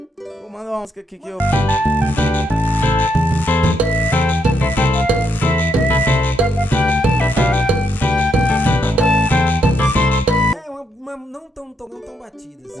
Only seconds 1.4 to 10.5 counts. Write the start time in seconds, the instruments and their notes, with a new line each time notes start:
Already playing: fingered electric bass G1, clarinet F5
1.52 clean electric guitar D4 G4 B4, clarinet G5, high conga, short guiro
1.69 clarinet A5, short guiro
1.85 fingered electric bass D2, long guiro
2.01 clarinet G5, high conga
2.17 fingered electric bass D2, clean electric guitar D4 G4 B4, clarinet G5, high conga, short guiro
2.34 short guiro
2.50 fingered electric bass A1, clarinet A5, long guiro
2.82 clean electric guitar E4 A4 C5, high conga, short guiro
2.99 short guiro
3.15 fingered electric bass E2, high conga, long guiro
3.31 high conga
3.47 fingered electric bass E2, clean electric guitar E4 A4 C5, short guiro
3.64 low conga, short guiro
3.80 fingered electric bass A1, flute E5, cowbell, long guiro
4.12 fingered electric bass E2, clean electric guitar E4 A4 C5, flute G5, high conga, short guiro
4.29 short guiro
4.44 fingered electric bass C2, flute A5, cowbell, low conga, long guiro
4.61 clean electric guitar E4 A4 C5, flute E5, high conga
4.77 fingered electric bass C2, clean electric guitar E4 A4 C5, flute G5, high conga, short guiro
4.93 flute F5, short guiro
5.09 fingered electric bass A1, cowbell, low conga, long guiro
5.41 fingered electric bass E2, clean electric guitar E4 A4 C5, flute E5, high conga, short guiro
5.58 short guiro
5.74 fingered electric bass C2, flute E5, cowbell, low conga, long guiro
5.90 clean electric guitar E4 A4 B4, high conga
6.07 fingered electric bass C2, clean electric guitar E4 A4 C5, high conga, short guiro
6.23 short guiro
6.39 fingered electric bass G1, flute F5, cowbell, long guiro
6.57 flute F5
6.71 fingered electric bass D2, clean electric guitar D4 G4 B4, flute G5, high conga, short guiro
6.88 short guiro
7.04 fingered electric bass B1, flute A5, cowbell, low conga, long guiro
7.20 clean electric guitar D4 G4 B4, flute E5
7.36 fingered electric bass B1, clean electric guitar D4 G4 B4, flute F5, high conga, low timbale, short guiro
7.53 flute G5, short guiro
7.69 fingered electric bass G1, cowbell, low conga, long guiro
8.01 fingered electric bass D2, clean electric guitar D4 G4 B4, flute G5, high conga, short guiro
8.18 short guiro
8.33 fingered electric bass B1, flute G5, cowbell, low conga, long guiro
8.49 fingered electric bass D2, clean electric guitar D4 G4 A4
8.66 fingered electric bass B1, clean electric guitar D4 G4 B4, high conga, low conga, short guiro
8.82 fingered electric bass A1, short guiro
8.98 fingered electric bass A1, flute A5, cowbell, long guiro
9.30 fingered electric bass E2, clean electric guitar E4 A4 C5, flute G5, high conga, short guiro
9.47 short guiro
9.63 fingered electric bass C2, flute A5, cowbell, low conga, long guiro
9.79 clean electric guitar E4 A4 C5, flute D6, high conga
9.95 fingered electric bass C2, clean electric guitar E4 A4 C5, flute C6, high conga, short guiro
10.11 flute C6, short guiro
10.27 fingered electric bass A1, flute B5, cowbell, long guiro